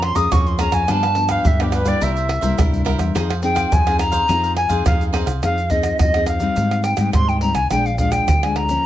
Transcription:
Already playing: F2 F3 A#3 C#4 G#4
0.02 C6, muted cavaquinho stroke, pandeiro, tamborim
0.15 F2 A#3 C#4 G#4 C#5 F5 A#5 D#6, pandeiro, shaker, surdo
0.31 F2 F3 G#4 C#5 F5 A#5 C#6, pandeiro, tamborim, shaker, surdo
0.47 C6, pandeiro, shaker
0.58 A#3 C#4 G#4 C#5 F5 A#5, pandeiro, tamborim, shaker
0.72 F2 C#5 F5 G#5 A#5, pandeiro, tamborim, shaker, surdo
0.88 G2 F3 B3 D4 G4 B4 F5 A5, pandeiro, tamborim, shaker, surdo
1.03 G4 B4 F5, pandeiro, tamborim, shaker
1.15 F3 B3 D4, muted cavaquinho stroke, pandeiro
1.29 G4 B4 F5, pandeiro, tamborim, shaker, surdo
1.45 G2 D3 E5, pandeiro, shaker, surdo
1.60 F3 B3 D4 G4 B4 F5, pandeiro, tamborim, shaker
1.72 D4 G4 B4 F5, pandeiro, tamborim, shaker
1.85 G3 A#3 E4 G4 B4 D5 F5, pandeiro, shaker, surdo
2.01 C2 C3 E4 A#4 C5 E5, pandeiro, shaker, surdo
2.16 A#4 C5 E5, pandeiro, shaker
2.29 muted cavaquinho stroke, pandeiro, tamborim
2.41 C2 G3 A#3 E4 A#4 C5 E5, pandeiro, shaker, surdo
2.58 C2 G2 E4 A#4 C5 E5, pandeiro, tamborim, shaker, surdo
2.74 pandeiro, shaker
2.85 G3 A#3 E4 A#4 C5 E5, pandeiro, tamborim
2.98 E2 A#4 C5 E5, pandeiro, tamborim, shaker, surdo
3.15 F2 F3 C4 D#4 G#4 C5 F5, pandeiro, tamborim, shaker, surdo
3.30 G#4 C5 F5, pandeiro, tamborim, shaker
3.42 C4 D#4 G#4 G5, muted cavaquinho stroke, pandeiro
3.55 G#4 C5 F5, pandeiro, tamborim, shaker, surdo
3.72 F2 G#5, pandeiro, shaker, surdo
3.86 C4 D#4 G#4 C5 F5, pandeiro, tamborim, shaker
3.98 D#4 G#4 C5 F5 A#5, pandeiro, tamborim, shaker
4.12 G#4 C5 F5, pandeiro, shaker, surdo
4.28 F2 F3 C4 D#4 G#4 C5 F5, pandeiro, shaker, surdo
4.43 G#4 C5 F5, pandeiro, shaker
4.56 G#5, muted cavaquinho stroke, pandeiro, tamborim
4.69 F2 C4 D#4 G#4 C5 F5, pandeiro, shaker, surdo
4.85 F2 C3 D#4 G#4 C5 F5, pandeiro, tamborim, shaker, surdo
5.01 pandeiro, shaker
5.13 C4 D#4 G#4 C5 F5, pandeiro, tamborim
5.26 C2 G#4 C5 F5, pandeiro, tamborim, shaker, surdo
5.43 F2 F3 C4 D#4 G#4 F5, pandeiro, tamborim, shaker, surdo
5.58 pandeiro, shaker
5.70 C4 D#4 G#4 D#5, pandeiro, shaker, surdo
5.83 pandeiro, tamborim, shaker
5.99 F2 C3 D#5, pandeiro, tamborim, shaker, surdo
6.14 C4 D#4 G#4, pandeiro, tamborim, shaker
6.26 F5, pandeiro, tamborim, shaker
6.40 G3 C4 D#4, pandeiro, shaker
6.56 G#2, pandeiro, shaker, surdo
6.71 pandeiro, tamborim, shaker
6.84 G5, pandeiro, tamborim, shaker
6.97 G#2 G3 C4 D#4, pandeiro, tamborim, shaker
7.13 G#2 D#3 C6, pandeiro, tamborim, shaker, surdo
7.28 G5, pandeiro, shaker
7.41 G3 C4 D#4 A#5, pandeiro
7.55 C2 G#5, pandeiro, tamborim, shaker
7.71 A#1 A#2 F3 G#3 D4 G5, pandeiro, tamborim, shaker, surdo
7.86 F5, pandeiro, shaker
7.98 F3 G#3 D4 F5, pandeiro, shaker, surdo
8.11 G5, pandeiro, tamborim, shaker
8.28 D2 F2, pandeiro, tamborim, shaker, surdo
8.43 F3 G#3 D4 G#5, pandeiro, tamborim, shaker
8.56 A#5, pandeiro, tamborim
8.69 F3 A#3 C#4, pandeiro, shaker

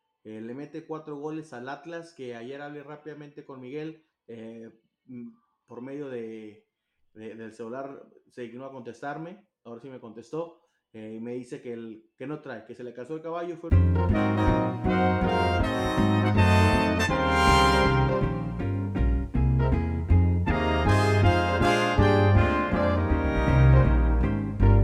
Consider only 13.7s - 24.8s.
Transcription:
13.71 F2 D#3 C#4 G4 C5
13.95 F#3 C4 F4 A#4
14.09 G#2 F#3 C4 D#4 F4
14.13 C4 F#4 A#4 D#5
14.35 F#3 C4 D#4 F#4 A#4 D#5
14.46 G#2 A#2 F#3 C4 F4
14.84 F#2 G#2 F#3 C4 D#4 F4 F#4
14.89 D#4 A#4 C5 F#5
15.21 F2 G#2 F#3 G#3 C4 D#4 F4 F#4 A#4
15.25 D#4 A#4 C5 F5
15.59 A2 F#3 C4 D#4
15.63 C4 F#4 A4 D#5
15.84 muted upright bass stroke
15.97 G#2 A2 F#3 C4 D#4
16.22 C4 D#4 F#4 A4 C5 F#5
16.34 F#2 A2 D#3 F#3 A3 C4 D#4 F#4 C5 D#5 A5
16.60 F#3 C4 D#4 A4
16.72 F2 A2 F#3 C4 D#4
16.96 D#3 F#3 A3 F#4 C5 D#5
17.00 A5
17.08 D#2 C#3 D#3 G3 C4 C#4 G4 A#4 C5 F5 G5 C6
17.47 C#2 D#3 C#4 G4 C5
17.73 G3 C#4 F4 C5
17.83 C2 D#3 C#4 G4 C5
18.09 G3 C#4 F4 C5, muted upright bass stroke
18.21 A#1 D#3 C#4 G4 C5
18.59 G1 G3 C#4 F4 A#4
18.95 A#1 G3 C#4 F4 A#4
19.22 muted upright bass stroke
19.34 C2 C3 A#3 E4 G#4
19.60 G#3 C4 E4 A#4
19.72 E2 C3 A#3 E4 G#4
20.09 F2 F3 C4 D#4 G#4
20.46 D#2 C3 D#3 F3 A#3 C4 D#4 G#4 A5
20.50 G#4 D#5 F5 A#5
20.84 G2 C3 D#3 F3 C4 D#4 F4 G#4 C5 D#5 G#5
21.21 F2 F3 G#3 C4 D#4 F4 G#4 C5 F5
21.48 G#3 D4 G4 C5
21.59 A#2 G#3 D4 F4 G4 G#4 C5 F5
21.96 G2 A#2 G#3 D4 G4 G#4
22.00 F4 C5 D5 G5
22.31 D2 A#2 F3 G#3 C4
22.36 G#3 D4 F4 G4 C5
22.70 F2 A#2 F3 G#3 C4 D4 F4 G#4 D5
22.74 G#3 D4 G4 C5
22.96 G3 A#3 C#4 D#4 G4 A#4 D#5
23.10 D#2 D#3 C#4 G4 C5
23.23 C#2
23.35 A#1
23.47 C2 D#3 C#4 G4 C5
23.73 G3 C#4 F4 C5
23.84 A#1 D#3 C#4 G4 C5
24.21 G#1 D#3 C#4 G4 C5
24.60 G1 G3 C#4 F4 A#4

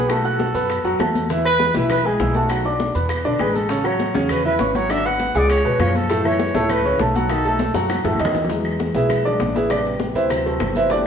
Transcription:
Already playing: B1 G#4
0.09 A3 F#4 A4 A5, high bongo, high conga, claves, maracas
0.24 F#4 A4 F#5 F#6, high bongo, high conga, maracas
0.40 high bongo, high conga, maracas
0.54 F#2 B3 B4 B5, high conga, maracas
0.70 high bongo, high conga, claves, maracas
0.84 F#2 F#3 F#4 F#5, high bongo, high conga, maracas
0.99 E2 A3 A4 A5, high bongo, low bongo, high conga, claves, maracas
1.15 high bongo, high conga, maracas
1.30 E3 E4 E5, high bongo, high conga, maracas
1.44 B3 B4 B5, high conga, claves, maracas
1.60 high bongo, high conga, maracas
1.74 B1 E3 E4 E5, high bongo, high conga, maracas
1.90 B4, high bongo, high conga, low conga, claves, maracas
2.05 G#3 G#4 G#5, high bongo, high conga, maracas
2.19 B1 E4 E5 E6, high bongo, low bongo, high conga, maracas
2.34 A3 F#4 A4 A5, high bongo, high conga, maracas
2.49 F#3 F#4 F#5, high bongo, high conga, claves, maracas
2.65 D4 D5 D6, high bongo, high conga, maracas
2.80 high bongo, high conga, maracas
2.95 E2 B3 B4 B5, high conga, maracas
3.09 high bongo, high conga, claves, maracas
3.24 B1 D3 D4 D5, high bongo, high conga, maracas
3.39 A1 G#3 G#4 B4 G#5, high bongo, low bongo, high conga, claves, maracas
3.55 A4, high bongo, high conga, maracas
3.69 C#3 C#4 C#5, high bongo, high conga, maracas
3.84 F#3 F#4 C#5 F#5, high conga, claves, maracas
4.00 high bongo, high conga, maracas
4.14 E2 C#3 C#4 C#5, high bongo, high conga, maracas
4.29 B4, high bongo, high conga, low conga, claves, maracas
4.44 E3 E4 B4 E5, high bongo, high conga, maracas
4.59 G#1 C#4 C#5 C#6, high bongo, low bongo, high conga, maracas
4.74 F#3 F#4 C#5 F#5, high bongo, high conga, maracas
4.89 D3 D4 D5 E5, high bongo, high conga, claves, maracas
5.04 B3 B4 F#5 B5, high bongo, high conga, maracas
5.20 high bongo, high conga, maracas
5.35 C#2 G#3 G#4 D5 G#5, high conga, maracas
5.50 C#5, high bongo, high conga, claves, maracas
5.65 F2 B2 B3 B4, high bongo, high conga, maracas
5.79 F#2 F3 F4 C#5 F5, high bongo, low bongo, high conga, claves, maracas
5.95 A4, high bongo, high conga, maracas
6.10 A2 A3 A4, high bongo, maracas
6.24 E3 E4 C#5 E5, high conga, claves, maracas
6.39 high bongo, high conga, maracas
6.54 C#2 A2 A3 A4, high bongo, high conga, maracas
6.70 B4, high bongo, high conga, low conga, claves, maracas
6.85 C#3 C#4 C#5, high bongo, high conga, low conga, maracas
6.99 B1 A3 A4 A5, high bongo, low bongo, high conga, maracas
7.15 F#3 F#4 A4 F#5, high bongo, high conga, maracas
7.29 D#3 D#4 D#5, high bongo, high conga, claves, maracas
7.45 A3 A4 A5, high bongo, high conga, maracas
7.59 high bongo, high conga, maracas
7.74 F#2 F#3 F#4 F#5, high bongo, high conga, maracas
7.90 low bongo, claves, maracas
7.94 high conga
8.04 F#2 A2 A3 A4, low bongo, low conga, maracas
8.15 low conga
8.20 E2 D#3 D#4 D#5, low bongo, claves, maracas
8.25 low conga
8.35 low bongo, low conga, maracas
8.44 E3, low conga
8.49 F#3 G#3, high bongo, high conga, maracas
8.65 high conga, claves, maracas
8.80 high bongo, high conga, maracas
8.94 B1 E4 G#4 B4 E5, high bongo, high conga, maracas
9.09 high bongo, high conga, low conga, claves, maracas
9.25 D#3 F#3 G#3 D4 D5, high bongo, high conga, maracas
9.40 A1, high bongo, low bongo, high conga, maracas
9.55 E4 G#4 B4 E5, high bongo, high conga, maracas
9.70 C3 G3 B3 D4 D5, high bongo, claves, maracas
9.85 high bongo, high conga, maracas
10.00 high bongo, high conga, maracas
10.15 D2 E4 B4 C5 E5, high conga, maracas
10.30 C3 E3 F#3 B4, high bongo, high conga, claves, maracas
10.45 C4 F#4 A4 C5, high bongo, high conga, maracas
10.60 G1, high bongo, low bongo, high conga, claves, maracas
10.75 E4 B4 C5 E5, high bongo, high conga, maracas
10.90 E3 A3 B3 D4 G4 B4 D5, high bongo, high conga, maracas

